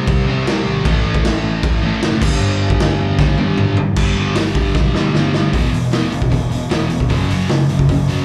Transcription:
Already playing: C3 G3 C4
0.07 C2, kick, crash
0.27 C2 C3 G3 C4
0.45 C2 C3 G3 C4, snare, crash
0.66 G#1
0.84 A1 A2 E3 A3, kick, crash
1.06 A1
1.15 kick
1.24 A1, snare, crash
1.44 A1
1.63 A1, kick, crash
1.82 A1 A2 E3 A3
2.01 F#1 A2 E3 A3, snare, crash
2.20 G1 G2 D3 G3, kick, crash
2.41 G1, crash
2.70 kick
2.80 G1, snare, crash
3.00 E2
3.19 G1 G2 D3 G3, kick, snare
3.38 G1 G2 D3 G3, high tom
3.58 G1, mid tom
3.77 G1, floor tom
3.96 G1 G2 D3 G3, kick, crash
4.17 G2 D3 G3
4.35 G1 G2 D3 G3, snare, open hi-hat
4.55 G2 D3 G3, kick
4.75 B1 G2 D3 G3, kick, snare
4.94 B1 G2 D3 G3, snare
5.14 E2 G2 D3 G3, snare
5.34 G1 G2 D3 G3, snare
5.53 E1 E2 B2 E3, kick, open hi-hat
5.73 E1 E2 B2, open hi-hat
5.92 E1 E2 B2 E3, snare, open hi-hat
6.11 E1 E2 B2, open hi-hat
6.22 kick
6.30 E1 E2 B2, kick, open hi-hat
6.50 E2 B2, open hi-hat
6.70 E1 E2 B2 E3, snare, open hi-hat
6.90 E2 B2, open hi-hat
7.00 kick
7.09 F#1 F#2 C#3 F#3, kick, open hi-hat
7.29 F#1 F#2 C#3 F#3, open hi-hat
7.49 F#1 F#2 C#3, snare, open hi-hat
7.69 F#1 F#2 C#3, open hi-hat
7.79 kick
7.89 F#1 F#2 C#3, kick, open hi-hat
8.08 F#2 C#3 F#3, open hi-hat

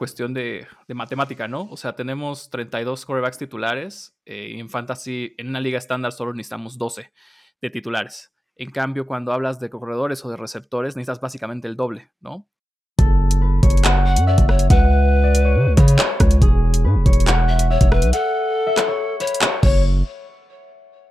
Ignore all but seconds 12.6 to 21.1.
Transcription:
12.99 F#1 A4, kick, closed hi-hat
13.31 closed hi-hat
13.42 B4
13.63 F#1 C#5, kick, closed hi-hat
13.70 closed hi-hat
13.77 closed hi-hat
13.84 F#5, clap, closed hi-hat
14.06 F#5
14.16 F#2, closed hi-hat
14.27 D5 E5
14.38 F#1, kick, closed hi-hat
14.49 C#5, cross-stick
14.59 closed hi-hat
14.70 C#2 B4 F#5, kick, closed hi-hat
15.24 D5
15.35 closed hi-hat
15.45 C#5
15.56 C#3
15.67 C#2
15.77 C#3 B4 C#5, kick, closed hi-hat
15.88 closed hi-hat
15.99 C#5, clap
16.20 C#2, kick, cross-stick, closed hi-hat
16.31 closed hi-hat
16.42 E1 G#4, kick, closed hi-hat
16.74 closed hi-hat
16.85 G#2 B4
16.95 E1
17.06 E1 C#5, kick, closed hi-hat
17.13 closed hi-hat
17.20 closed hi-hat
17.27 F#5, clap, closed hi-hat
17.49 E5
17.59 closed hi-hat
17.70 C#5 E5
17.81 E1, kick, closed hi-hat
17.92 B4, cross-stick
18.02 B1, closed hi-hat
18.13 A4 F#5, closed hi-hat
18.67 E5
18.77 cross-stick, clap, closed hi-hat
18.88 C#5
19.20 B4 C#5, closed hi-hat
19.27 closed hi-hat
19.34 closed hi-hat
19.42 C#5, clap
19.63 F#1 C#5, kick, crash

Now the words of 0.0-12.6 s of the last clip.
cuestión de, de matemática, ¿no? O sea, tenemos 32 quarterbacks titulares, eh, y en Fantasy, en una liga estándar solo necesitamos 12 de titulares. En cambio, cuando hablas de corredores o de receptores, necesitas básicamente el doble, ¿no?